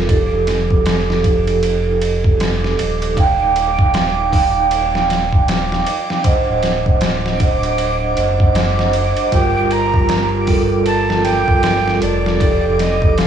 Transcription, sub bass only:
Already playing: F1
0.32 F1
2.79 D#1
3.40 D#1
6.48 D1
8.17 F#1
9.32 G1
11.48 G1
12.02 F1
12.63 F1

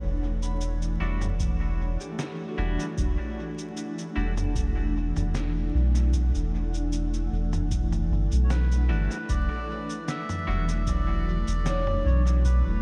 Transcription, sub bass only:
0.03 E1
1.00 E1
2.58 E1
2.98 E1
4.16 E1
5.16 E1
5.74 B1
6.35 E1
7.32 E1
8.11 G1
8.32 B1
8.90 G1
9.29 E1
10.48 E1
11.48 E1
12.05 B1
12.66 E1

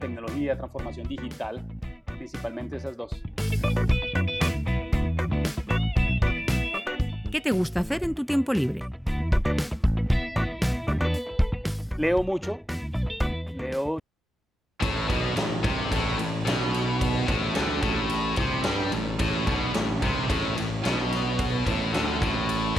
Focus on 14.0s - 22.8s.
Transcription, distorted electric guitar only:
14.81 A2
15.08 B2
15.36 A2
15.63 C3
15.92 A2
16.18 A2
16.45 B2
17.27 A2
17.55 D3
17.82 A2
18.37 C3
18.65 G3
18.92 A2
19.19 A2
19.48 B2
19.74 A2
20.03 C3
20.29 A2
20.57 A2
20.84 B2
21.66 A2
21.93 D3
22.22 A2

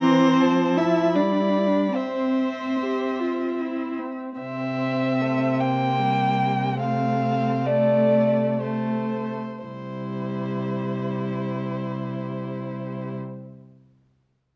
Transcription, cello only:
Already playing: C4
0.77 E4
1.15 D4
1.23 E4
1.32 D4
1.41 E4
1.49 D4
1.58 E4
1.67 D4
1.96 C4
4.41 C3
9.65 C3

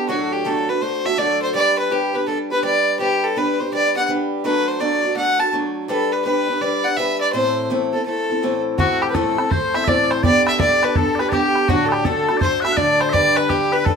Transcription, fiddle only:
0.09 F#4
0.33 G4
0.46 A4
0.69 B4
0.82 C5
1.06 E5
1.18 D5
1.42 C5
1.55 D5
1.79 B4
1.92 G4
2.15 B4
2.28 A4
2.52 B4
2.65 D5
3.00 G4
3.24 A4
3.38 B4
3.60 C5
3.74 D5
3.97 F#5
4.45 B4
4.68 C5
4.80 D5
5.17 F#5
5.40 A5
5.89 A4
6.12 B4
6.25 B4
6.62 D5
6.84 F#5
6.97 E5
7.21 D5
7.33 C5
7.93 A4
8.06 A4
8.78 F#4
9.02 G4
9.10 B4
9.14 A4
9.50 C5
9.75 E5
9.88 D5
10.11 C5
10.24 D5
10.48 E5
10.61 D5
10.84 B4
10.96 A4
11.20 B4
11.32 G4
11.68 F#4
11.86 A4
11.92 G4
12.04 A4
12.41 C5
12.63 E5
12.76 D5
13.01 C5
13.14 D5
13.37 B4
13.50 G4
13.73 B4
13.86 A4

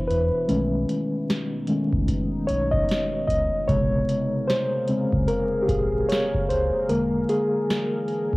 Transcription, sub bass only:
0.10 E2
0.50 B1
1.93 C#2
2.50 B1
3.28 C#2
3.69 A#1
5.13 C#2
5.69 A#1
6.50 C#2
6.90 E1

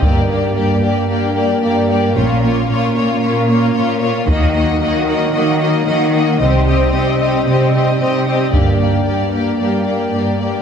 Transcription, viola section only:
0.02 A#3
0.27 A#3
0.53 A#3
0.82 A#3
1.09 A#3
1.35 A#3
1.63 A#3
1.89 A#3
2.17 A#3
2.43 A#3
2.69 A#3
2.95 A#3
3.23 A#3
3.51 A#3
3.77 A#3
4.02 A#3
4.28 A#3
4.55 A#3
4.80 A#3
5.08 A#3
5.36 A#3
5.62 A#3
5.87 A#3
6.15 A#3
6.42 C4
6.68 C4
6.95 C4
7.21 C4
7.49 C4
7.75 C4
8.00 C4
8.28 C4
8.52 A#3
8.78 A#3
9.06 A#3
9.33 A#3
9.59 A#3
9.85 A#3
10.11 A#3
10.39 A#3

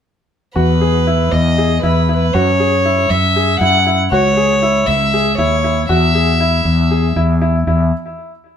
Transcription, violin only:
0.56 B4
1.31 D#5
1.83 B4
2.17 B4
2.34 C#5
3.10 E5
3.60 F#5
4.11 C#5
4.87 E5
5.38 C#5
5.89 E5

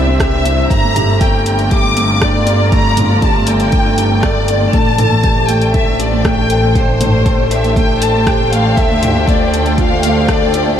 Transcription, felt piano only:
Already playing: C4 E4 G4
0.07 C4
0.20 G4
0.33 C4
0.45 C4
0.70 D4
0.83 A3
0.96 G4
1.09 A3
1.21 A3
1.47 D4
1.58 A3
1.71 G4
1.84 A3
1.96 A3
2.21 D4
2.34 A3
2.47 G4
2.59 A3
2.72 A3
2.97 D4
3.09 A3
3.22 G4
3.35 A3
3.48 A3
3.73 D4
3.86 A3
3.98 G4
4.10 A3
4.23 A3
4.48 D4
4.61 A3
4.73 A3
4.98 A4
5.11 A3
5.24 G4
5.36 A3
5.49 A3
5.74 A4
5.87 A3
5.99 G4
6.12 A3
6.24 A3
6.50 A4
6.62 A3
6.75 G4
6.88 A3
7.00 A3
7.25 A4
7.38 A3
7.51 G4
7.64 A3
7.76 A3
8.02 A4
8.14 A3
8.27 G4
8.40 A3
8.52 A3
8.78 A4
8.90 A3
9.02 F4
9.15 A3
9.28 A3
9.53 A4
9.66 A3
9.78 F4
9.92 A3
10.04 A3
10.29 A4
10.42 A3
10.54 F4
10.67 A3

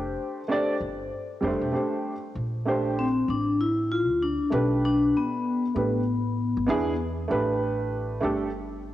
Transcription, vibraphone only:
Already playing: C5
2.99 C4
3.30 D4
3.61 E4
3.92 F4
4.23 D4
4.85 D4
5.17 B3

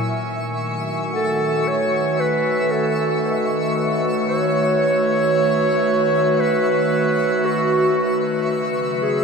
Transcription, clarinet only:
1.15 A4
1.68 C#5
2.20 B4
2.72 A4
4.28 C#5
6.40 B4
7.46 F#4
9.02 G#4

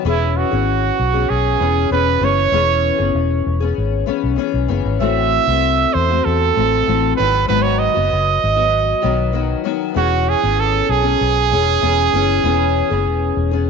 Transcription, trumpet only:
0.06 E4
0.37 F#4
1.29 G#4
1.92 B4
2.24 C#5
5.01 E5
5.93 C5
6.25 A4
7.16 B4
7.48 B4
7.62 C#5
7.79 D#5
9.98 F#4
10.29 G#4
10.60 A4
10.90 G#4

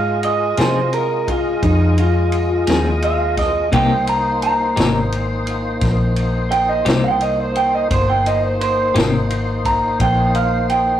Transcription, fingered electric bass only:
Already playing: G#2
0.58 C3
1.63 F2
2.68 D#2
3.73 C2
4.77 G#1
5.82 A#1
6.86 C2
7.91 G1
8.95 G#1
10.00 A#1

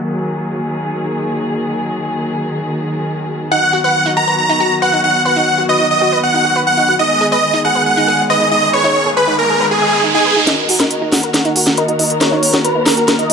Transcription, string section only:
Already playing: D#3 F#3 A#3
0.04 G#4
3.52 F#3 B3 F#4
7.00 D#3 G#3 G#4
10.47 D#3 A#3 F#4 A#4

